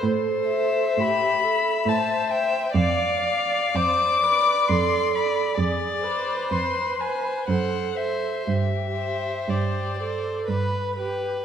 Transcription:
<<
  \new Staff \with { instrumentName = "Violin" } { \time 3/4 \key g \mixolydian \tempo 4 = 62 c''4 b''4 a''8 g''8 | f''4 d'''4 c'''8 b''8 | d''4 c'''8 aes''8 fis''8 e''8 | e''4 d''4 r4 | }
  \new Staff \with { instrumentName = "Violin" } { \time 3/4 \key g \mixolydian r8 e''4 e''4 e''8 | d''8 d''4 d''4 d''8 | r8 c''4 c''8 c''8 c''8 | r8 c''4 c''8 b'8 b'8 | }
  \new Staff \with { instrumentName = "Viola" } { \time 3/4 \key g \mixolydian a'4 g'8 a'8 c''4 | d''4 c''8 b'8 a'4 | aes'8 b'4. a'4 | g'4 g'8 a'8 b'8 g'8 | }
  \new Staff \with { instrumentName = "Cello" } { \clef bass \time 3/4 \key g \mixolydian a,4 a,4 a,4 | f,4 f,4 f,4 | f,4 f,4 fis,4 | g,4 g,4 g,4 | }
>>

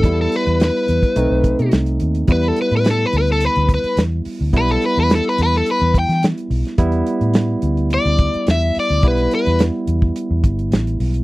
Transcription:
<<
  \new Staff \with { instrumentName = "Overdriven electric guitar" } { \time 4/4 \key e \minor \tempo 4 = 107 a'16 a'16 b'8 b'2 r4 | b'16 a'16 b'16 b'16 a'16 b'16 b'16 a'16 b'8 b'8 r4 | b'16 a'16 b'16 b'16 a'16 b'16 b'16 a'16 b'8 g''8 r4 | r2 d''4 e''8 d''8 |
b'8 b'8 r2. | }
  \new Staff \with { instrumentName = "Tine electric piano" } { \time 4/4 \key e \minor <g b e'>2 <a c' dis'>2 | <g b e'>1 | <g b e'>1 | <g b e'>1 |
<g b e'>1 | }
  \new Staff \with { instrumentName = "Fingered electric bass" } { \clef bass \time 4/4 \key e \minor e,8 r16 e,8 r16 e,16 r16 b,,16 b,,8 b,16 c,8 dis,8 | e,8 r16 a,8. d,8. d,8 r16 e,8 r16 d,16 | b,,8 r16 e,8 r16 e,8 r16 e,8 e8 r16 b,,16 r16 | e,8 r16 a,8. d,8. d,8 r16 e,8 r16 d,16 |
b,,8 r16 e,8 r16 e,8 r16 e,16 g,,8 a,,8 b,,8 | }
  \new DrumStaff \with { instrumentName = "Drums" } \drummode { \time 4/4 <hh bd>8 hh16 hh16 <hh sn>8 hh16 <hh bd>16 hh8 <hh bd>16 hh16 <hh sn>16 hh16 hh16 hh16 | <hh bd>16 hh16 hh16 hh16 <hh sn>8 hh16 hh16 hh16 hh16 <hh bd>16 hh16 <hh sn>8 hho8 | <hh bd>16 hh16 hh16 hh16 <hh sn>8 hh16 sn16 hh8 <hh bd>16 <hh sn>16 <hh sn>16 hh16 hho16 <hh sn>16 | <hh bd>16 hh16 hh16 hh16 <hh sn>8 hh16 hh16 hh16 hh16 <hh bd>16 hh16 <hh sn>8 hho8 |
<hh bd>16 hh16 hh16 <hh sn>16 <hh sn>8 hh16 bd16 hh8 <hh bd>16 hh16 <hh sn>16 hh16 hho16 hh16 | }
>>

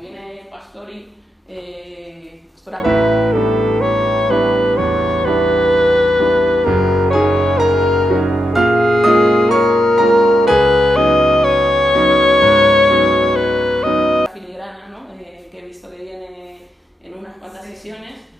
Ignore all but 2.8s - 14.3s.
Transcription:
<<
  \new Staff \with { instrumentName = "Alto saxophone" } { \time 4/4 \key a \lydian \tempo 4 = 63 b'8 a'8 cis''8 b'8 cis''8 b'4. | \key cis \dorian ais'8 cis''8 ais'8 r8 gis'4 ais'4 | b'8 dis''8 cis''2 b'8 dis''8 | }
  \new Staff \with { instrumentName = "Grand piano" } { \time 4/4 \key a \lydian <e' e''>2.~ <e' e''>8 r8 | \key cis \dorian r8 <gis' gis''>8 <ais' ais''>4 <eis'' eis'''>8 <dis'' dis'''>8 <cis'' cis'''>8 <ais' ais''>8 | <gis' gis''>2.~ <gis' gis''>8 r8 | }
  \new Staff \with { instrumentName = "Grand piano" } { \time 4/4 \key a \lydian <a,, a,>8 <g b d' e'>4 <g b d' e'>8 e,8 <g b d' e'>4 <g b d' e'>8 | \key cis \dorian <fis,, fis,>8 <fis cis' dis' fis'>4 <fis cis' dis' fis'>8 ais,8 <gis ais cis' eis'>4 <gis ais cis' eis'>8 | cis,8 <fis b cis' dis'>4 <fis b cis' dis'>8 gis,8 <fis b cis' dis'>4 <fis b cis' dis'>8 | }
>>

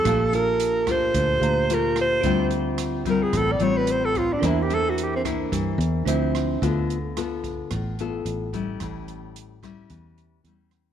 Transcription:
<<
  \new Staff \with { instrumentName = "Tine electric piano" } { \time 4/4 \key d \minor \tempo 4 = 110 <bes g' f'' a''>2~ <bes g' f'' a''>8 <bes g' f'' bes''>4. | <f' c'' e'' g''>1 | <d' bes' c'' e''>2. <d' c'' e''>4 | \key d \dorian r1 |
r1 | }
  \new Staff \with { instrumentName = "Alto saxophone" } { \time 4/4 \key d \minor a'8 bes'4 c''4. bes'8 c''8~ | c''8 r4 bes'16 gis'16 a'16 d''16 cis''16 b'16 c''16 a'16 f'16 d'16 | e'16 g'16 a'16 fis'16 g'16 c'16 r2 r8 | \key d \dorian r1 |
r1 | }
  \new Staff \with { instrumentName = "Nylon-string guitar" } { \time 4/4 \key d \minor << { <a d' f'>8 <d' f'>4 <a d' f'>4. <a d' f'>8 r8 | <g c' f'>4. <g c' f'>4 <g c' f'>4. | <bes d' e'>8 <bes d' e'>4 <bes d' e'>4. <f c' e'>4 | \key d \dorian <b f' a'>8 r8 <b f' a'>4. <b f' a'>4 <g cis' e'>8~ |
<g cis' e'>4. <g cis' e'>4. <g cis' e'>4 | } \\ { bes,2 bes,2 | d2 a,2 | e2 e4 r4 | d2 a,2 |
a,2 e2 | } >> }
  \new Staff \with { instrumentName = "Fingered electric bass" } { \clef bass \time 4/4 \key d \minor bes,,2 d,8 d,4. | d,2 a,,8 a,,4. | e,2 g,8 e,8 d,4 | \key d \dorian d,2 a,,4 a,,4 |
a,,2 e,4 e,4 | }
  \new DrumStaff \with { instrumentName = "Drums" } \drummode { \time 4/4 <hh bd ss>8 hh8 hh8 <hh bd ss>8 <hh bd>8 hh8 hh8 <hh ss>8 | <hh bd>8 hh8 <hh ss>8 <hh bd>8 <hh bd ss>8 hh8 hh8 <hh bd>8 | <hh bd ss>8 hh8 hh8 <hh bd ss>8 <hh bd>8 hh8 hh8 <hh ss>8 | <hh bd>8 hh8 <hh ss>8 <hh bd>8 <hh bd ss>8 hh8 hh8 <hh bd>8 |
<hh bd ss>8 hh8 hh8 <hh bd ss>8 <hh bd>8 hh8 hh8 <hh ss>8 | }
>>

